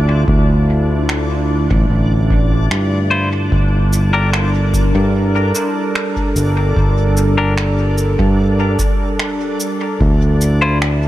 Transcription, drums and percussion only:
0.28 kick loud
1.09 finger snap medium
1.71 kick loud
2.31 kick loud
2.71 finger snap medium
3.52 kick loud
3.93 shaker soft
4.33 finger snap medium
4.74 kick loud
4.74 shaker soft
5.55 shaker soft
5.95 finger snap medium
6.17 kick medium
6.36 shaker soft
6.76 kick loud
7.17 shaker soft
7.58 finger snap medium
7.98 shaker soft
8.19 kick medium
8.79 kick medium
8.79 shaker soft
9.19 finger snap medium
9.60 shaker soft
10.01 kick loud
10.41 shaker soft
10.82 finger snap medium

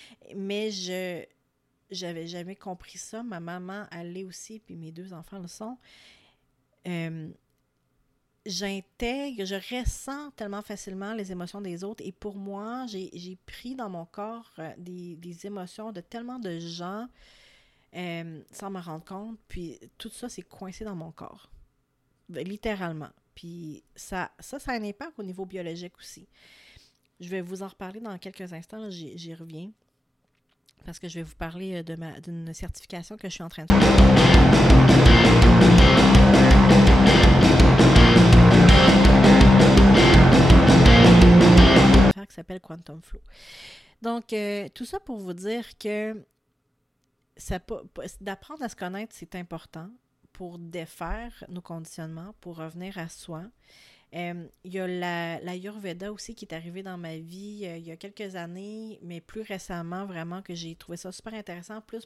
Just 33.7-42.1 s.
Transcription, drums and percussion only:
33.82 snare loud
33.98 kick loud
33.98 crash medium
34.17 snare loud
34.34 kick loud
34.34 crash medium
34.53 snare loud
34.70 kick loud
34.70 crash medium
34.89 snare loud
35.05 kick loud
35.05 crash medium
35.25 snare loud
35.42 kick loud
35.42 crash medium
35.61 snare loud
35.78 kick loud
35.78 crash medium
35.97 snare loud
36.15 kick loud
36.15 crash medium
36.34 snare loud
36.51 kick loud
36.51 crash medium
36.71 snare loud
36.87 kick loud
36.87 crash medium
37.07 snare loud
37.23 kick loud
37.23 crash medium
37.43 snare loud
37.59 kick loud
37.59 crash medium
37.79 snare loud
37.96 kick loud
37.96 crash medium
38.16 snare loud
38.33 kick loud
38.33 crash medium
38.52 snare medium
38.69 kick loud
38.69 crash medium
38.88 snare loud
39.05 kick loud
39.05 crash medium
39.24 snare loud
39.41 kick loud
39.41 crash medium
39.60 snare loud
39.77 kick loud
39.77 crash medium
39.97 snare loud
40.14 kick loud
40.14 crash medium
40.33 snare loud
40.50 kick loud
40.50 crash medium
40.68 snare loud
40.85 kick loud
40.85 crash medium
41.04 snare loud
41.21 kick loud
41.21 crash medium
41.41 snare loud
41.57 kick loud
41.57 crash medium
41.76 snare loud
41.94 kick loud
41.94 crash medium

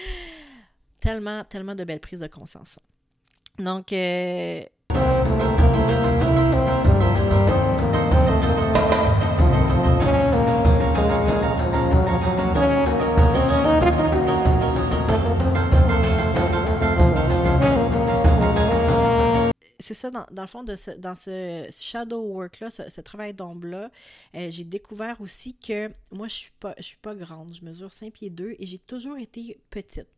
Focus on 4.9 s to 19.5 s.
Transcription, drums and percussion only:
4.95 pandeiro medium
4.95 maracas medium
4.95 surdo medium
5.11 pandeiro soft
5.11 maracas soft
5.25 pandeiro medium
5.41 pandeiro medium
5.41 maracas medium
5.58 pandeiro medium
5.58 maracas medium
5.58 surdo loud
5.74 pandeiro soft
5.74 maracas soft
5.89 pandeiro medium
6.04 pandeiro medium
6.04 maracas medium
6.04 surdo soft
6.21 pandeiro medium
6.21 maracas medium
6.21 surdo medium
6.38 pandeiro soft
6.38 maracas soft
6.38 surdo soft
6.52 pandeiro medium
6.52 maracas medium
6.67 pandeiro medium
6.67 maracas medium
6.67 surdo soft
6.85 pandeiro medium
6.85 maracas medium
6.85 surdo loud
7.01 pandeiro soft
7.01 maracas soft
7.15 pandeiro medium
7.31 pandeiro medium
7.31 maracas medium
7.31 surdo soft
7.47 pandeiro medium
7.47 maracas medium
7.47 surdo medium
7.63 pandeiro soft
7.63 maracas soft
7.79 pandeiro medium
7.94 pandeiro medium
7.94 maracas medium
8.11 pandeiro medium
8.11 maracas medium
8.11 surdo loud
8.28 pandeiro soft
8.28 maracas soft
8.43 pandeiro medium
8.58 pandeiro medium
8.58 maracas medium
8.58 surdo soft
8.75 pandeiro medium
8.75 tamborim medium
8.75 maracas medium
8.75 surdo medium
8.92 pandeiro soft
8.92 tamborim medium
8.92 maracas soft
8.92 surdo soft
9.07 surdo medium
9.07 pandeiro medium
9.22 pandeiro medium
9.22 maracas medium
9.22 surdo soft
9.39 pandeiro medium
9.39 maracas medium
9.39 surdo loud
9.55 pandeiro soft
9.55 maracas soft
9.70 pandeiro medium
9.85 pandeiro medium
9.85 maracas medium
9.85 surdo loud
10.02 pandeiro medium
10.02 maracas medium
10.02 surdo medium
10.18 pandeiro soft
10.18 maracas soft
10.32 pandeiro medium
10.48 pandeiro medium
10.48 maracas medium
10.64 pandeiro medium
10.64 maracas medium
10.64 surdo loud
10.81 pandeiro soft
10.81 maracas soft
10.95 pandeiro medium
10.95 maracas medium
11.11 pandeiro medium
11.11 maracas medium
11.11 surdo soft
11.28 pandeiro medium
11.28 maracas medium
11.28 surdo medium
11.44 pandeiro soft
11.44 maracas soft
11.44 surdo soft
11.59 pandeiro medium
11.59 maracas medium
11.74 pandeiro medium
11.74 maracas medium
11.74 surdo soft
11.92 pandeiro medium
11.92 maracas medium
11.92 surdo medium
12.09 pandeiro soft
12.09 maracas soft
12.23 pandeiro medium
12.38 pandeiro medium
12.38 maracas medium
12.38 surdo soft
12.55 pandeiro medium
12.55 maracas medium
12.55 surdo medium
12.72 pandeiro soft
12.72 maracas soft
12.86 pandeiro medium
12.86 maracas medium
13.01 pandeiro medium
13.01 maracas medium
13.17 pandeiro medium
13.17 maracas medium
13.17 surdo loud
13.34 pandeiro soft
13.34 maracas soft
13.49 pandeiro medium
13.49 maracas medium
13.64 pandeiro medium
13.64 maracas medium
13.64 surdo soft
13.81 pandeiro medium
13.81 maracas medium
13.81 surdo medium
13.98 pandeiro soft
13.98 maracas soft
13.98 surdo soft
14.12 pandeiro medium
14.28 pandeiro medium
14.28 maracas medium
14.28 surdo soft
14.45 pandeiro medium
14.45 maracas medium
14.45 surdo medium
14.61 pandeiro soft
14.61 maracas soft
14.76 pandeiro medium
14.76 maracas medium
14.91 pandeiro medium
14.91 maracas medium
14.91 surdo soft
15.08 pandeiro medium
15.08 maracas medium
15.08 surdo medium
15.25 pandeiro soft
15.25 maracas soft
15.40 pandeiro medium
15.40 maracas medium
15.55 pandeiro medium
15.55 maracas medium
15.72 pandeiro medium
15.72 maracas medium
15.72 surdo loud
15.89 pandeiro soft
15.89 maracas soft
16.03 pandeiro medium
16.03 maracas medium
16.18 pandeiro medium
16.18 maracas medium
16.18 surdo soft
16.36 pandeiro medium
16.36 maracas medium
16.36 surdo medium
16.52 pandeiro soft
16.52 maracas soft
16.52 surdo soft
16.67 pandeiro medium
16.82 pandeiro medium
16.82 maracas medium
16.82 surdo soft
16.99 pandeiro medium
16.99 maracas medium
16.99 surdo loud
17.16 pandeiro soft
17.16 maracas soft
17.30 pandeiro medium
17.46 pandeiro medium
17.46 maracas medium
17.46 surdo soft
17.62 pandeiro medium
17.62 maracas medium
17.62 surdo medium
17.78 pandeiro soft
17.78 maracas soft
17.92 pandeiro medium
18.07 pandeiro medium
18.07 maracas medium
18.24 pandeiro medium
18.24 maracas medium
18.24 surdo loud
18.41 pandeiro soft
18.41 maracas soft
18.56 pandeiro medium
18.56 maracas medium
18.72 pandeiro medium
18.72 maracas medium
18.72 surdo soft
18.88 pandeiro medium
18.88 maracas medium
18.88 surdo medium
19.05 pandeiro soft
19.05 maracas soft
19.05 surdo soft
19.19 pandeiro medium
19.34 pandeiro medium
19.34 maracas medium
19.34 surdo soft

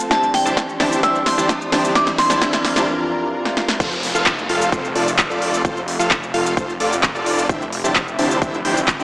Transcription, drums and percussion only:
0.00 shaker medium
0.11 kick loud
0.11 snare medium
0.11 shaker medium
0.23 shaker soft
0.34 snare medium
0.34 open hi-hat loud
0.46 shaker medium
0.57 kick loud
0.57 snare medium
0.57 shaker medium
0.69 shaker soft
0.80 snare medium
0.80 open hi-hat medium
0.92 shaker medium
1.03 kick loud
1.03 snare medium
1.03 shaker medium
1.15 shaker soft
1.26 snare medium
1.26 open hi-hat loud
1.39 shaker medium
1.49 kick loud
1.49 snare medium
1.49 shaker medium
1.62 shaker soft
1.72 snare medium
1.72 open hi-hat loud
1.85 shaker medium
1.95 kick loud
1.95 snare medium
1.95 shaker medium
2.07 snare medium
2.07 shaker soft
2.18 snare loud
2.18 open hi-hat loud
2.30 snare medium
2.30 shaker medium
2.42 kick loud
2.42 snare loud
2.42 shaker medium
2.53 snare medium
2.53 shaker soft
2.65 snare loud
2.65 open hi-hat loud
2.76 snare medium
2.76 shaker medium
3.45 snare soft
3.57 snare medium
3.69 snare medium
3.80 kick loud
3.80 crash loud
3.80 shaker medium
3.92 shaker soft
4.03 open hi-hat loud
4.16 shaker medium
4.26 kick loud
4.26 clap loud
4.26 shaker medium
4.39 shaker soft
4.49 open hi-hat loud
4.62 shaker medium
4.72 kick loud
4.72 shaker medium
4.85 shaker soft
4.96 open hi-hat loud
5.08 shaker medium
5.19 kick loud
5.19 clap loud
5.19 shaker medium
5.31 shaker soft
5.42 open hi-hat loud
5.54 shaker medium
5.65 kick loud
5.65 shaker medium
5.77 shaker soft
5.88 open hi-hat loud
6.00 shaker medium
6.11 kick loud
6.11 clap loud
6.11 shaker medium
6.23 shaker soft
6.34 open hi-hat loud
6.46 shaker medium
6.57 kick loud
6.57 shaker medium
6.70 shaker soft
6.80 open hi-hat loud
6.93 shaker medium
7.03 kick loud
7.03 clap loud
7.03 shaker medium
7.16 shaker soft
7.26 open hi-hat loud
7.39 shaker medium
7.49 kick loud
7.49 shaker medium
7.62 shaker soft
7.72 open hi-hat loud
7.85 shaker medium
7.96 kick loud
7.96 clap loud
7.96 shaker medium
8.08 shaker soft
8.19 open hi-hat loud
8.31 shaker medium
8.42 kick loud
8.42 shaker medium
8.54 shaker soft
8.65 open hi-hat loud
8.77 shaker medium
8.88 kick loud
8.88 clap loud
8.88 shaker medium

